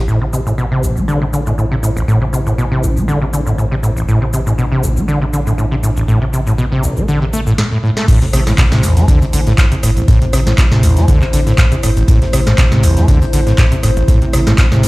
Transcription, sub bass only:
0.08 7.58 A1 medium
8.33 8.54 A1 loud
8.72 8.81 A2 loud
8.83 9.04 E2 medium
9.33 9.54 A1 loud
9.83 10.04 G1 loud
10.33 10.54 A1 loud
10.72 10.81 A2 loud
10.83 11.04 E2 medium
11.33 11.54 A1 loud
11.83 12.04 G1 loud
12.33 12.54 A1 loud
12.72 12.81 A2 loud
12.83 13.04 E2 medium
13.33 13.54 A1 loud
13.83 14.04 G1 loud
14.33 14.54 A1 loud
14.72 14.81 A2 loud
14.83 14.88 E2 medium

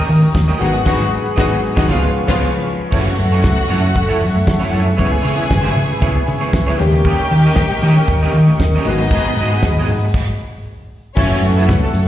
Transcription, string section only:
0.00 0.31 A#4 medium
0.00 0.31 A#5 loud
0.60 0.84 F#4 medium
0.60 0.84 F#5 medium
0.85 1.04 F#4 loud
0.85 1.03 F#5 medium
1.37 1.55 F#4 medium
1.37 1.55 F#5 medium
1.77 1.87 F#4 medium
1.77 1.87 F#5 medium
1.88 2.06 F4 medium
1.88 2.06 F5 medium
2.28 2.46 F4 medium
2.28 2.46 F5 medium
2.92 4.69 F#4 medium
2.92 4.69 F#5 loud
4.98 6.50 G#4 medium
4.98 6.50 G#5 loud
6.77 8.55 G4 medium
6.77 8.55 G5 loud
8.85 9.86 D#4 medium
8.85 9.86 D#5 loud
11.15 11.37 C#4 loud
11.15 11.37 C#5 loud
11.56 11.66 B3 medium
11.56 11.66 B4 medium
11.81 11.92 A3 medium
11.81 11.91 A4 medium

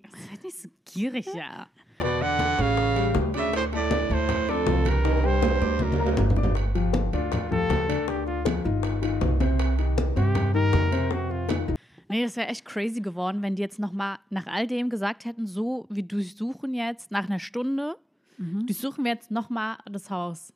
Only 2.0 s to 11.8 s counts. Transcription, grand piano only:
2.01 2.17 B2 medium
2.01 2.17 B3 medium
2.01 2.17 B4 medium
2.21 2.52 D3 medium
2.21 2.52 D4 medium
2.21 2.52 D5 medium
2.58 2.89 C#4 medium
2.58 2.89 C#5 medium
2.58 2.89 C#6 medium
2.96 3.27 G3 medium
2.96 3.27 G4 medium
2.96 3.27 G5 medium
3.34 3.65 D4 medium
3.34 3.66 D5 medium
3.34 3.66 D6 medium
3.72 3.88 A3 medium
3.72 3.88 A4 medium
3.72 3.88 A5 medium
3.91 4.07 D4 medium
3.91 4.07 D5 medium
3.91 4.07 D6 medium
4.11 4.42 A3 medium
4.11 4.42 A4 medium
4.11 4.42 A5 medium
4.48 4.64 D4 medium
4.48 4.64 D5 medium
4.48 4.64 D6 medium
4.67 4.98 F3 medium
4.67 4.98 F4 medium
4.67 4.98 F5 medium
5.04 5.20 D#3 medium
5.04 5.20 D#4 medium
5.04 5.20 D#5 medium
5.24 5.55 G3 medium
5.24 5.55 G4 medium
5.24 5.55 G5 medium
5.61 5.92 D4 medium
5.61 5.93 D5 medium
5.61 5.93 D6 medium
5.99 6.30 A#3 medium
5.99 6.31 A#4 medium
5.99 6.31 A#5 medium
6.37 6.53 D4 medium
6.37 6.53 D5 medium
6.37 6.53 D6 medium
6.75 7.06 F3 medium
6.75 7.06 F4 medium
6.75 7.06 G4 medium
7.13 7.44 D3 medium
7.13 7.44 D4 medium
7.13 7.45 D5 medium
7.51 7.82 F3 medium
7.51 7.82 F4 medium
7.51 7.82 G4 medium
7.88 8.04 D3 medium
7.88 8.04 D4 medium
7.88 8.05 D5 medium
8.07 8.39 D3 medium
8.07 8.39 D4 medium
8.07 8.39 D5 medium
8.45 8.61 F3 medium
8.45 8.61 F4 medium
8.45 8.61 G#4 medium
8.64 8.96 D#3 medium
8.64 8.96 D#4 medium
8.64 8.96 F4 medium
9.02 9.33 D#3 medium
9.02 9.34 D#4 medium
9.02 9.34 F4 medium
9.40 9.71 C3 medium
9.40 9.72 C4 medium
9.40 9.72 C5 medium
9.78 10.09 D#3 medium
9.78 10.10 D#4 medium
9.78 10.10 G4 medium
10.16 10.47 C3 medium
10.16 10.47 C4 medium
10.16 10.48 C5 medium
10.54 10.85 D#3 medium
10.54 10.85 D#4 medium
10.54 10.86 G4 medium
10.91 11.07 C3 medium
10.91 11.08 C4 medium
10.91 11.08 C5 medium
11.11 11.42 C3 medium
11.11 11.42 C4 medium
11.11 11.42 C5 medium
11.49 11.65 D#3 medium
11.49 11.65 D#4 medium
11.49 11.65 F4 medium
11.68 11.76 D#3 medium
11.68 11.76 D#4 medium
11.68 11.76 F4 medium

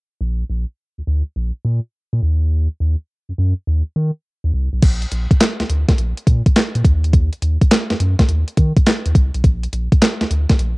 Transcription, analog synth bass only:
0.21 0.43 A#1 loud
0.50 0.65 A#1 medium
0.98 1.02 D2 soft
1.07 1.22 D2 medium
1.36 1.51 A#1 medium
1.65 1.80 A#2 medium
2.13 2.21 A#2 medium
2.23 2.68 D#2 loud
2.80 2.96 D#2 medium
3.29 3.33 F#2 soft
3.38 3.53 F#2 medium
3.67 3.82 D#2 loud
3.96 4.11 D#3 loud
4.44 4.52 D#2 medium
4.54 4.69 C2 medium
4.73 4.80 B1 medium
4.83 5.05 A#1 loud
5.12 5.27 A#1 medium
5.60 5.64 D2 medium
5.70 5.85 D2 medium
5.98 6.13 A#1 loud
6.27 6.42 A#2 medium
6.75 6.83 A#2 loud
6.85 7.30 D#2 loud
7.42 7.57 D#2 medium
7.90 7.94 F#2 soft
8.00 8.15 F#2 medium
8.29 8.44 D#2 loud
8.58 8.73 D#3 medium
9.06 9.13 D#2 medium
9.15 9.30 C2 medium
9.35 9.42 B1 medium
9.44 9.67 A#1 loud
9.73 9.88 A#1 medium
10.21 10.25 D2 medium
10.31 10.46 D2 loud
10.59 10.74 A#1 medium

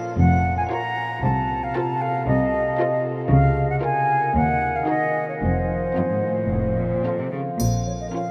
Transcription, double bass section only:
0.18 0.60 F1 medium
1.24 1.65 C2 medium
2.28 2.68 C2 medium
3.31 3.72 C#2 medium
4.35 4.77 D#2 medium
5.42 5.85 F1 medium
6.51 6.94 F1 medium
7.60 8.02 A#1 medium

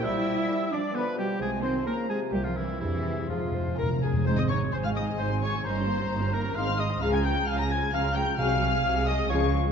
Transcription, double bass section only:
0.04 0.40 B1 medium
1.39 1.76 C2 medium
2.32 2.71 C2 medium
2.81 3.19 F2 medium
4.26 4.68 G#1 medium
4.73 5.13 G#1 medium
5.19 5.60 G#1 medium
5.65 6.05 G1 medium
6.10 6.51 G1 medium
6.56 6.96 G#1 medium
7.01 7.42 C#2 medium
7.48 7.88 C#2 medium
7.94 8.33 C#2 medium
8.39 8.79 C2 medium
8.84 9.24 C2 medium
9.30 9.70 C#2 medium

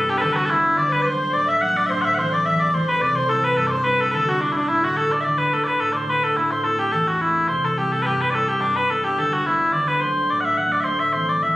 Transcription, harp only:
0.00 0.27 G2 medium
0.00 0.48 G3 soft
0.00 1.05 A3 soft
0.00 0.49 B3 soft
0.00 0.50 D4 soft
0.00 2.00 E4 soft
0.22 0.76 D2 medium
0.49 0.83 G3 soft
0.49 2.25 B3 soft
0.49 1.07 D4 medium
0.77 1.94 D2 medium
1.04 1.60 F#3 soft
1.04 1.62 A3 soft
1.04 1.62 D4 soft
1.33 1.88 A2 medium
1.61 1.94 F#3 soft
1.61 2.18 A3 soft
1.61 4.40 D4 medium
1.90 2.50 A2 medium
2.18 2.72 E3 soft
2.18 2.74 A3 soft
2.18 2.74 C4 soft
2.46 3.06 E2 medium
2.73 3.06 E3 soft
2.73 5.52 A3 soft
2.73 3.29 C4 medium
3.01 3.62 C3 medium
3.28 3.83 G3 soft
3.28 3.84 C4 soft
3.28 3.84 E4 medium
3.56 4.18 G2 medium
3.84 4.18 G3 soft
3.84 6.64 C4 soft
3.84 4.40 E4 medium
4.12 4.73 D3 medium
4.40 4.96 D4 soft
4.40 4.96 E4 soft
4.40 4.96 F#4 soft
4.68 5.29 A2 medium
4.96 5.52 D4 soft
4.96 6.64 E4 soft
4.96 5.53 F#4 soft
5.24 5.86 D3 medium
5.52 6.08 A3 soft
5.81 6.35 A2 soft
6.08 6.63 A3 soft
6.08 8.89 D4 soft
6.08 7.83 F#4 soft
6.36 6.98 A2 medium
6.63 7.20 A3 soft
6.63 7.20 C4 soft
6.63 7.21 E4 soft
6.92 7.54 E2 medium
7.20 10.02 A3 soft
7.20 7.77 C4 soft
7.20 7.77 E4 medium
7.49 8.10 C3 medium
7.77 8.31 G3 soft
7.77 8.32 C4 soft
7.77 8.33 E4 soft
8.05 8.59 G2 medium
8.32 8.67 G3 soft
8.32 8.96 C4 soft
8.32 10.95 E4 soft
8.61 9.23 G2 medium
8.89 9.45 G3 soft
8.89 9.46 B3 soft
8.89 9.46 D4 soft
9.17 9.72 D2 medium
9.46 9.79 G3 soft
9.46 11.21 B3 soft
9.46 10.03 D4 soft
9.73 10.91 D2 medium
10.01 10.56 F#3 soft
10.01 10.58 A3 soft
10.01 10.58 D4 soft
10.31 10.85 A2 medium
10.57 10.91 F#3 soft
10.57 11.14 A3 soft
10.57 11.56 D4 soft
10.86 11.47 A2 medium
11.14 11.56 E3 soft
11.14 11.56 A3 soft
11.14 11.56 C4 soft
11.42 11.56 E2 medium

